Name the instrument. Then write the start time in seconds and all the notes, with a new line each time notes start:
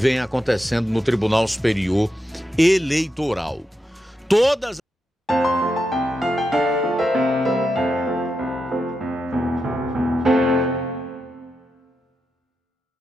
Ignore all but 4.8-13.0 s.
grand piano
5.29 F2 C5 F5 A5
5.45 C6
5.62 F3 A3 F4
5.76 A5
5.92 C2 G5
6.22 F3 A3 F4 F5
6.38 G5
6.52 D3 A4 D5 F5
6.83 F3 A3 F4
6.99 A#4 C5 E5
7.15 C3
7.45 G3 A#3 C4 E5
7.76 F2 A4 C5 F5
8.07 F3 A3 C4
8.39 C2
8.71 F3 A3 C4
9.01 F2
9.32 E1 E2
9.64 D1 D2
9.95 E1 E2
10.25 F2 C3 A3 C4 F4 A4